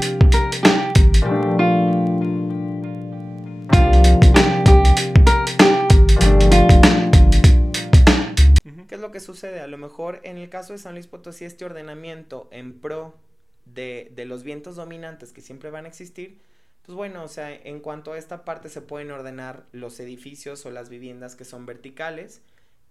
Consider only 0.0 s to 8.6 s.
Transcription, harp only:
0, 0, Header, 1, 2, 480
1, 0, Start_track
1, 0, Tempo, 618557
1, 977, Time_signature, 4, 2, 24, 8
1, 6661, End_track
2, 0, Start_track
2, 0, Title_t, "Harp"
2, 0, Program_c, 0, 46
2, 0, Note_on_c, 0, 48, 70
2, 0, Note_on_c, 0, 53, 63
2, 0, Note_on_c, 0, 55, 64
2, 0, Note_on_c, 0, 58, 61
2, 0, Note_on_c, 0, 62, 78
2, 944, Note_on_c, 0, 46, 76
2, 953, Note_off_c, 0, 53, 0
2, 962, Note_on_c, 0, 53, 71
2, 969, Note_off_c, 0, 55, 0
2, 978, Note_on_c, 0, 55, 70
2, 996, Note_on_c, 0, 57, 68
2, 1011, Note_off_c, 0, 62, 0
2, 1014, Note_on_c, 0, 62, 88
2, 1016, Note_off_c, 0, 48, 0
2, 1043, Note_off_c, 0, 58, 0
2, 2864, Note_on_c, 0, 48, 70
2, 2873, Note_off_c, 0, 53, 0
2, 2882, Note_on_c, 0, 53, 66
2, 2889, Note_off_c, 0, 55, 0
2, 2898, Note_on_c, 0, 55, 68
2, 2916, Note_on_c, 0, 58, 61
2, 2931, Note_off_c, 0, 62, 0
2, 2934, Note_on_c, 0, 62, 77
2, 2936, Note_off_c, 0, 46, 0
2, 2962, Note_off_c, 0, 57, 0
2, 4783, Note_on_c, 0, 46, 82
2, 4790, Note_off_c, 0, 53, 0
2, 4800, Note_on_c, 0, 53, 70
2, 4809, Note_off_c, 0, 55, 0
2, 4818, Note_on_c, 0, 55, 73
2, 4835, Note_on_c, 0, 57, 70
2, 4850, Note_off_c, 0, 62, 0
2, 4853, Note_on_c, 0, 62, 89
2, 4856, Note_off_c, 0, 48, 0
2, 4881, Note_off_c, 0, 58, 0
2, 6661, Note_off_c, 0, 46, 0
2, 6661, Note_off_c, 0, 53, 0
2, 6661, Note_off_c, 0, 55, 0
2, 6661, Note_off_c, 0, 57, 0
2, 6661, Note_off_c, 0, 62, 0
2, 6661, End_track
0, 0, End_of_file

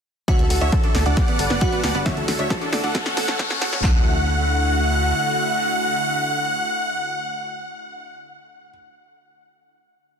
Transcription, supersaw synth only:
0, 0, Header, 1, 2, 480
1, 0, Start_track
1, 0, Key_signature, 2, "major"
1, 0, Tempo, 444444
1, 305, Time_signature, 4, 2, 24, 8
1, 11010, End_track
2, 0, Start_track
2, 0, Title_t, "Supersaw synth"
2, 0, Program_c, 0, 81
2, 303, Note_on_c, 0, 73, 73
2, 304, Note_on_c, 0, 76, 92
2, 395, Note_off_c, 0, 73, 0
2, 395, Note_off_c, 0, 76, 0
2, 421, Note_on_c, 0, 69, 65
2, 514, Note_off_c, 0, 69, 0
2, 543, Note_on_c, 0, 69, 65
2, 635, Note_off_c, 0, 69, 0
2, 664, Note_on_c, 0, 73, 81
2, 664, Note_on_c, 0, 76, 98
2, 756, Note_off_c, 0, 73, 0
2, 756, Note_off_c, 0, 76, 0
2, 781, Note_on_c, 0, 69, 66
2, 874, Note_off_c, 0, 69, 0
2, 902, Note_on_c, 0, 69, 65
2, 995, Note_off_c, 0, 69, 0
2, 1023, Note_on_c, 0, 69, 65
2, 1115, Note_off_c, 0, 69, 0
2, 1144, Note_on_c, 0, 74, 83
2, 1144, Note_on_c, 0, 78, 99
2, 2128, Note_off_c, 0, 74, 0
2, 2128, Note_off_c, 0, 78, 0
2, 2222, Note_on_c, 0, 73, 79
2, 2223, Note_on_c, 0, 76, 101
2, 2315, Note_off_c, 0, 73, 0
2, 2315, Note_off_c, 0, 76, 0
2, 2340, Note_on_c, 0, 69, 69
2, 2434, Note_off_c, 0, 69, 0
2, 2462, Note_on_c, 0, 69, 66
2, 2555, Note_off_c, 0, 69, 0
2, 2581, Note_on_c, 0, 73, 80
2, 2581, Note_on_c, 0, 76, 99
2, 2674, Note_off_c, 0, 73, 0
2, 2674, Note_off_c, 0, 76, 0
2, 2702, Note_on_c, 0, 69, 66
2, 2795, Note_off_c, 0, 69, 0
2, 2822, Note_on_c, 0, 69, 66
2, 2915, Note_off_c, 0, 69, 0
2, 2941, Note_on_c, 0, 69, 66
2, 3034, Note_off_c, 0, 69, 0
2, 3061, Note_on_c, 0, 69, 82
2, 3061, Note_on_c, 0, 78, 102
2, 4047, Note_off_c, 0, 69, 0
2, 4047, Note_off_c, 0, 78, 0
2, 4143, Note_on_c, 0, 78, 108
2, 8805, Note_off_c, 0, 78, 0
2, 11010, End_track
0, 0, End_of_file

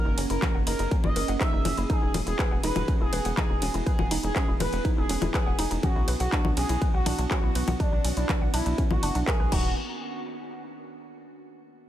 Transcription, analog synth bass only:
0, 0, Header, 1, 2, 480
1, 0, Start_track
1, 0, Tempo, 491803
1, 1852, Time_signature, 4, 2, 24, 8
1, 11595, End_track
2, 0, Start_track
2, 0, Title_t, "Analog synth bass"
2, 0, Program_c, 0, 38
2, 53, Note_on_c, 0, 30, 89
2, 128, Note_off_c, 0, 30, 0
2, 172, Note_on_c, 0, 30, 99
2, 248, Note_off_c, 0, 30, 0
2, 293, Note_on_c, 0, 30, 91
2, 368, Note_off_c, 0, 30, 0
2, 533, Note_on_c, 0, 30, 91
2, 608, Note_off_c, 0, 30, 0
2, 653, Note_on_c, 0, 30, 101
2, 728, Note_off_c, 0, 30, 0
2, 773, Note_on_c, 0, 30, 95
2, 848, Note_off_c, 0, 30, 0
2, 1013, Note_on_c, 0, 30, 88
2, 1088, Note_off_c, 0, 30, 0
2, 1132, Note_on_c, 0, 30, 100
2, 1208, Note_off_c, 0, 30, 0
2, 1253, Note_on_c, 0, 30, 93
2, 1328, Note_off_c, 0, 30, 0
2, 1492, Note_on_c, 0, 30, 89
2, 1568, Note_off_c, 0, 30, 0
2, 1612, Note_on_c, 0, 30, 103
2, 1688, Note_off_c, 0, 30, 0
2, 1732, Note_on_c, 0, 30, 96
2, 1808, Note_off_c, 0, 30, 0
2, 1972, Note_on_c, 0, 28, 85
2, 2048, Note_off_c, 0, 28, 0
2, 2092, Note_on_c, 0, 28, 101
2, 2168, Note_off_c, 0, 28, 0
2, 2213, Note_on_c, 0, 28, 94
2, 2288, Note_off_c, 0, 28, 0
2, 2452, Note_on_c, 0, 28, 89
2, 2528, Note_off_c, 0, 28, 0
2, 2573, Note_on_c, 0, 28, 102
2, 2648, Note_off_c, 0, 28, 0
2, 2693, Note_on_c, 0, 28, 94
2, 2768, Note_off_c, 0, 28, 0
2, 2933, Note_on_c, 0, 28, 89
2, 3008, Note_off_c, 0, 28, 0
2, 3052, Note_on_c, 0, 28, 101
2, 3128, Note_off_c, 0, 28, 0
2, 3172, Note_on_c, 0, 28, 91
2, 3248, Note_off_c, 0, 28, 0
2, 3413, Note_on_c, 0, 28, 88
2, 3488, Note_off_c, 0, 28, 0
2, 3532, Note_on_c, 0, 28, 104
2, 3608, Note_off_c, 0, 28, 0
2, 3652, Note_on_c, 0, 28, 96
2, 3728, Note_off_c, 0, 28, 0
2, 3893, Note_on_c, 0, 28, 88
2, 3968, Note_off_c, 0, 28, 0
2, 4012, Note_on_c, 0, 28, 99
2, 4088, Note_off_c, 0, 28, 0
2, 4132, Note_on_c, 0, 28, 92
2, 4208, Note_off_c, 0, 28, 0
2, 4372, Note_on_c, 0, 28, 88
2, 4448, Note_off_c, 0, 28, 0
2, 4492, Note_on_c, 0, 28, 102
2, 4568, Note_off_c, 0, 28, 0
2, 4612, Note_on_c, 0, 28, 96
2, 4688, Note_off_c, 0, 28, 0
2, 4852, Note_on_c, 0, 28, 86
2, 4928, Note_off_c, 0, 28, 0
2, 4972, Note_on_c, 0, 28, 102
2, 5048, Note_off_c, 0, 28, 0
2, 5092, Note_on_c, 0, 28, 95
2, 5168, Note_off_c, 0, 28, 0
2, 5332, Note_on_c, 0, 28, 86
2, 5408, Note_off_c, 0, 28, 0
2, 5452, Note_on_c, 0, 28, 101
2, 5528, Note_off_c, 0, 28, 0
2, 5572, Note_on_c, 0, 28, 92
2, 5648, Note_off_c, 0, 28, 0
2, 5812, Note_on_c, 0, 35, 87
2, 5888, Note_off_c, 0, 35, 0
2, 5932, Note_on_c, 0, 35, 100
2, 6008, Note_off_c, 0, 35, 0
2, 6052, Note_on_c, 0, 35, 93
2, 6128, Note_off_c, 0, 35, 0
2, 6293, Note_on_c, 0, 35, 88
2, 6368, Note_off_c, 0, 35, 0
2, 6412, Note_on_c, 0, 35, 101
2, 6488, Note_off_c, 0, 35, 0
2, 6533, Note_on_c, 0, 35, 96
2, 6608, Note_off_c, 0, 35, 0
2, 6772, Note_on_c, 0, 35, 86
2, 6848, Note_off_c, 0, 35, 0
2, 6891, Note_on_c, 0, 35, 104
2, 6968, Note_off_c, 0, 35, 0
2, 7012, Note_on_c, 0, 35, 95
2, 7088, Note_off_c, 0, 35, 0
2, 7252, Note_on_c, 0, 35, 91
2, 7328, Note_off_c, 0, 35, 0
2, 7372, Note_on_c, 0, 35, 104
2, 7448, Note_off_c, 0, 35, 0
2, 7493, Note_on_c, 0, 35, 96
2, 7568, Note_off_c, 0, 35, 0
2, 7733, Note_on_c, 0, 35, 86
2, 7808, Note_off_c, 0, 35, 0
2, 7852, Note_on_c, 0, 35, 100
2, 7928, Note_off_c, 0, 35, 0
2, 7972, Note_on_c, 0, 35, 92
2, 8048, Note_off_c, 0, 35, 0
2, 8212, Note_on_c, 0, 35, 88
2, 8288, Note_off_c, 0, 35, 0
2, 8332, Note_on_c, 0, 35, 99
2, 8408, Note_off_c, 0, 35, 0
2, 8452, Note_on_c, 0, 35, 94
2, 8528, Note_off_c, 0, 35, 0
2, 8692, Note_on_c, 0, 35, 86
2, 8768, Note_off_c, 0, 35, 0
2, 8812, Note_on_c, 0, 30, 103
2, 8888, Note_off_c, 0, 30, 0
2, 8933, Note_on_c, 0, 35, 93
2, 9008, Note_off_c, 0, 35, 0
2, 9172, Note_on_c, 0, 35, 89
2, 9248, Note_off_c, 0, 35, 0
2, 9292, Note_on_c, 0, 27, 100
2, 9515, Note_off_c, 0, 27, 0
2, 11595, End_track
0, 0, End_of_file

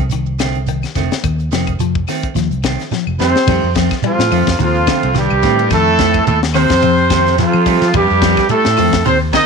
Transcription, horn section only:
0, 0, Header, 1, 2, 480
1, 0, Start_track
1, 0, Tempo, 559180
1, 1058, Time_signature, 4, 2, 24, 8
1, 8115, End_track
2, 0, Start_track
2, 0, Title_t, "Horn section"
2, 0, Program_c, 0, 61
2, 2752, Note_on_c, 0, 60, 93
2, 2752, Note_on_c, 0, 72, 101
2, 3195, Note_off_c, 0, 60, 0
2, 3195, Note_off_c, 0, 72, 0
2, 3483, Note_on_c, 0, 53, 81
2, 3483, Note_on_c, 0, 65, 88
2, 3921, Note_off_c, 0, 53, 0
2, 3921, Note_off_c, 0, 65, 0
2, 3971, Note_on_c, 0, 53, 87
2, 3971, Note_on_c, 0, 65, 95
2, 4405, Note_off_c, 0, 53, 0
2, 4405, Note_off_c, 0, 65, 0
2, 4439, Note_on_c, 0, 55, 86
2, 4439, Note_on_c, 0, 67, 93
2, 4911, Note_off_c, 0, 55, 0
2, 4911, Note_off_c, 0, 67, 0
2, 4919, Note_on_c, 0, 57, 106
2, 4919, Note_on_c, 0, 69, 115
2, 5357, Note_off_c, 0, 57, 0
2, 5357, Note_off_c, 0, 69, 0
2, 5371, Note_on_c, 0, 57, 87
2, 5371, Note_on_c, 0, 69, 94
2, 5481, Note_off_c, 0, 57, 0
2, 5481, Note_off_c, 0, 69, 0
2, 5620, Note_on_c, 0, 60, 98
2, 5620, Note_on_c, 0, 72, 107
2, 6305, Note_off_c, 0, 60, 0
2, 6305, Note_off_c, 0, 72, 0
2, 6341, Note_on_c, 0, 53, 88
2, 6341, Note_on_c, 0, 65, 95
2, 6786, Note_off_c, 0, 53, 0
2, 6786, Note_off_c, 0, 65, 0
2, 6834, Note_on_c, 0, 55, 109
2, 6834, Note_on_c, 0, 67, 119
2, 7299, Note_on_c, 0, 57, 97
2, 7299, Note_on_c, 0, 69, 105
2, 7305, Note_off_c, 0, 55, 0
2, 7305, Note_off_c, 0, 67, 0
2, 7743, Note_off_c, 0, 57, 0
2, 7743, Note_off_c, 0, 69, 0
2, 7777, Note_on_c, 0, 60, 99
2, 7777, Note_on_c, 0, 72, 108
2, 7885, Note_off_c, 0, 60, 0
2, 7885, Note_off_c, 0, 72, 0
2, 8021, Note_on_c, 0, 63, 104
2, 8021, Note_on_c, 0, 75, 113
2, 8115, Note_off_c, 0, 63, 0
2, 8115, Note_off_c, 0, 75, 0
2, 8115, End_track
0, 0, End_of_file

